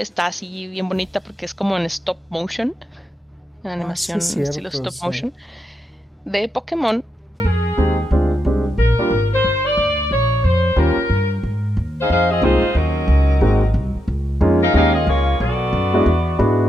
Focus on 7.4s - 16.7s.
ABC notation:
X:1
M:4/4
L:1/8
Q:"Swing" 1/4=181
K:Eb
V:1 name="Saxophone section"
A4 z4 | B3 c2 d3 | _d2 c2 B3 z | [K:Dblyd] z3 [EAcf] [EAcf] [CFAe] [A,EFc]2 |
[_G,DEB]6- [G,DEB] z | z3 [EABf] [EABf] [B,FAe] [B,FAd]2 | [=B,^F=A=d]6- [B,FAd] z |]
V:2 name="Grand piano"
z2 [A,CEG] z [A,CDF] z [A,CDG] z | z [G,B,DF] z6 | z4 [G,B,_DF] z3 | [K:Dblyd] z6 [A,B,CEF] z |
z4 [A,B,CE_G] z3 | z2 [A,B,DEF] z [A,B,DEG] z3 | z3 [A,=B,=D_F^F] z2 [^G,B,D=EF]2 |]
V:3 name="Upright bass" clef=bass
F,,2 E,,2 D,,2 C,,2 | B,,, z A,,,2 G,,,2 D,,2 | B,,,2 F,,2 E,, z G,,2 | [K:Dblyd] A,,2 E,,2 F,,2 C,, z |
E,,2 D,,2 A,,,2 C,, z | D,,2 F,,2 E,,2 D,,2 | =B,,,2 ^F,,2 =E,,2 ^G,,2 |]